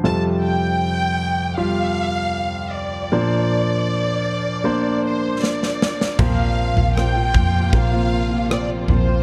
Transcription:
<<
  \new Staff \with { instrumentName = "Violin section" } { \time 4/4 \key bes \lydian \tempo 4 = 78 a''8 g''4. f''4. d''8~ | d''2~ d''8 c''8 d''4 | f''4 g''4 f''4 d''8 c''8 | }
  \new Staff \with { instrumentName = "Grand piano" } { \time 4/4 \key bes \lydian <g f' a'>2 <g f' g'>2 | <bes d' c''>2 <bes d' c''>2 | <bes f' c''>2 <bes f' c''>2 | }
  \new Staff \with { instrumentName = "Grand piano" } { \clef bass \time 4/4 \key bes \lydian <f, c>1 | <bes, f>1 | <bes, f>4. r2 r8 | }
  \new Staff \with { instrumentName = "Nylon-string guitar" } { \time 4/4 \key bes \lydian r1 | r1 | <bes, f bes c' f'>8. <bes c' f'>16 <bes, f bes c' f'>16 <bes c' f'>16 <f bes c' f'>8. <bes c' f'>8 <bes c' f'>16 <bes, f bes c' f'>8 <f bes c' f'>16 <bes c' f'>16 | }
  \new Staff \with { instrumentName = "String section" } { \clef bass \time 4/4 \key bes \lydian r1 | r1 | <c f bes f'>1 | }
  \new Staff \with { instrumentName = "Fingered electric bass" } { \clef bass \time 4/4 \key bes \lydian r1 | r1 | bes,,8. bes,,8. f,8 bes,,4. bes,,8 | }
  \new DrumStaff \with { instrumentName = "Drums" } \drummode { \time 4/4 r4 r4 r4 r4 | r4 r4 r4 sn16 sn16 sn16 sn16 | <cymc bd tomfh>8. tomfh16 ss8 <bd tomfh>8 bd4 ss8 tomfh8 | }
>>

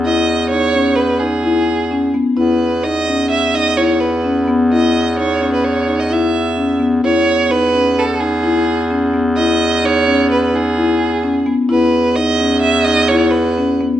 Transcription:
<<
  \new Staff \with { instrumentName = "Violin" } { \time 5/4 \key cis \minor \tempo 4 = 129 dis''4 cis''4 b'8 gis'2 r8 | b'4 dis''4 e''8 dis''8 cis''8 b'4 r8 | dis''4 cis''8. b'16 cis''8. dis''16 e''4. r8 | cis''4 b'4 a'8 gis'2 r8 |
dis''4 cis''4 b'8 gis'2 r8 | b'4 dis''4 e''8 dis''8 cis''8 b'4 r8 | }
  \new Staff \with { instrumentName = "Marimba" } { \time 5/4 \key cis \minor e'4 dis'8 cis'4 dis'8 e'4 cis'8 b8 | e'4 dis'8 cis'4 dis'8 e'4 cis'8 b8 | e'4 dis'8 cis'4 dis'8 e'4 cis'8 b8 | e'4 dis'8 cis'4 dis'8 e'4 cis'8 b8 |
e'4 dis'8 cis'4 dis'8 e'4 cis'8 b8 | e'4 dis'8 cis'4 dis'8 e'4 cis'8 b8 | }
  \new Staff \with { instrumentName = "Bass clarinet" } { \clef bass \time 5/4 \key cis \minor e,1~ e,4 | e,1~ e,4~ | e,1~ e,4 | e,1~ e,4~ |
e,1~ e,4 | e,1~ e,4 | }
>>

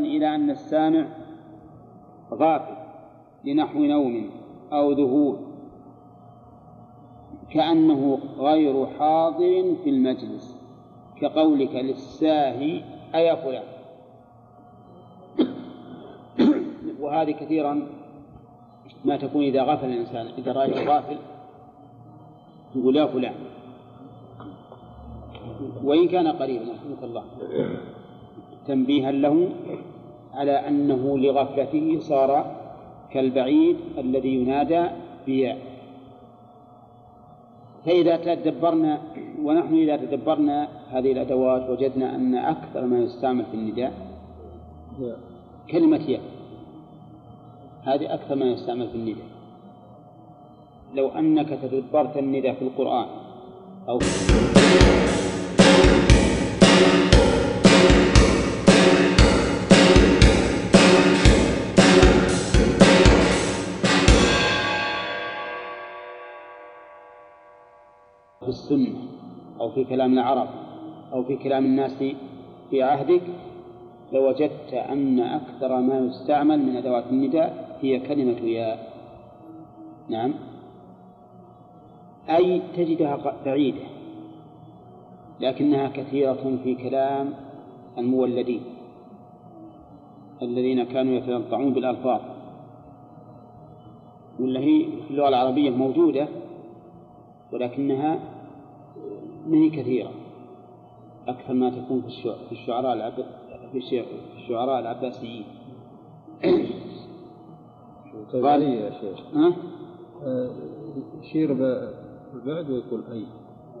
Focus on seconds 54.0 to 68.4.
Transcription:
\new DrumStaff \with { instrumentName = "Drums" } \drummode { \time 4/4 \tempo 4 = 116 hho8 bd8 <hho sn>8 bd8 hho4 <hho sn>8 bd8 | <hho bd>4 <hho sn>4 <hho bd>4 <hho sn>8 bd8 | <hho bd>4 <hho sn>4 <hho bd>4 <hho sn>8 bd8 | <hho bd>4 <hho sn>8. sn16 <hho bd>4 <hho sn>8 bd8 |
hho8 bd8 <hho sn>8 bd16 sn16 hho4 sn8 <cymc bd>8 | r4 r4 r4 r4 | r4 r4 r4 r4 | }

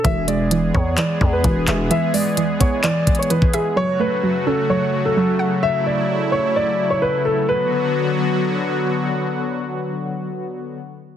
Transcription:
<<
  \new Staff \with { instrumentName = "Grand piano" } { \time 4/4 \key b \dorian \tempo 4 = 129 e''8 d''4 cis''8 d''8. b'4~ b'16 | e''8 d''4 cis''8 d''8. cis''16 b'8 gis'8 | cis''8 b'4 a'8 cis''8. a'4~ a'16 | e''8 d''4 cis''8 d''8. cis''16 b'8 a'8 |
b'2. r4 | r1 | }
  \new Staff \with { instrumentName = "Analog synth pad" } { \time 4/4 \key b \dorian << { gis'1~ | gis'1 | fis'1 | e'1 |
<d fis b fis'>1~ | <d fis b fis'>1 | } \\ { <e gis b>1~ | <e gis b>1 | <cis fis a>1~ | <cis fis a>1 |
r1 | r1 | } >> }
  \new Staff \with { instrumentName = "Synth pluck" } { \clef bass \time 4/4 \key b \dorian e8 gis8 e8 b8 e4 e8 e''8 | e8 gis8 e8 b8 e4 e8 e''8 | fis8 a8 fis8 cis'8 fis4 fis8 fis''8~ | fis''2 r2 |
r1 | r1 | }
  \new Staff \with { instrumentName = "808-style bass" } { \clef bass \time 4/4 \key b \dorian e,,4. e,8 r8 e,8 e,,8 e,,8 | r1 | r1 | r1 |
r1 | r1 | }
  \new DrumStaff \with { instrumentName = "Drums" } \drummode { \time 4/4 <hh bd>8 hh8 hh8 bd8 <hc hh>8 bd8 <hh bd>8 <hc hh>8 | hh8 hho8 hh8 <hh bd>8 \tuplet 3/2 { <hc hh>16 r16 r16 <hh bd>16 hh16 hh16 } hh16 bd16 hh8 | r4 r4 r4 r4 | r4 r4 r4 r4 |
r4 r4 r4 r4 | r4 r4 r4 r4 | }
>>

